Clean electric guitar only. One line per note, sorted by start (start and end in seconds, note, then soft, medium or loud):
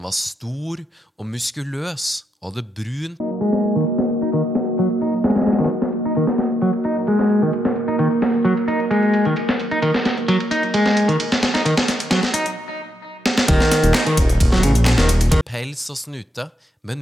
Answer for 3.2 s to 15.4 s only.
3.41 3.75 G#3 medium
3.76 3.83 D#3 medium
4.22 4.29 D#4 medium
4.33 4.41 D#3 medium
4.79 4.86 F#3 medium
5.02 5.13 D#4 medium
5.25 5.58 G#3 medium
5.59 5.66 D#3 medium
6.05 6.12 D#4 medium
6.17 6.24 D#3 medium
6.62 6.69 F#3 medium
6.85 6.96 D#4 medium
7.08 7.41 G#3 medium
7.42 7.49 D#3 medium
7.88 7.95 D#4 medium
7.99 8.07 D#3 medium
8.45 8.52 F#3 medium
8.68 8.79 D#4 medium
8.91 9.24 G#3 medium
9.26 9.33 D#3 medium
9.71 9.78 D#4 medium
9.82 9.90 D#3 medium
10.28 10.36 F#3 medium
10.51 10.62 D#4 medium
10.74 11.08 G#3 medium
11.08 11.16 D#3 medium
11.54 11.61 D#4 medium
11.65 11.73 D#3 medium
12.11 12.19 F#3 medium
12.34 12.45 D#4 medium
13.48 13.93 D#3 medium
13.95 14.02 D#4 medium
14.06 14.17 D#3 medium
14.52 14.62 F#3 medium
14.63 14.71 C#3 medium
14.98 15.08 D#3 medium
15.31 15.41 D#3 medium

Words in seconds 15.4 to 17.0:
pels og snute, men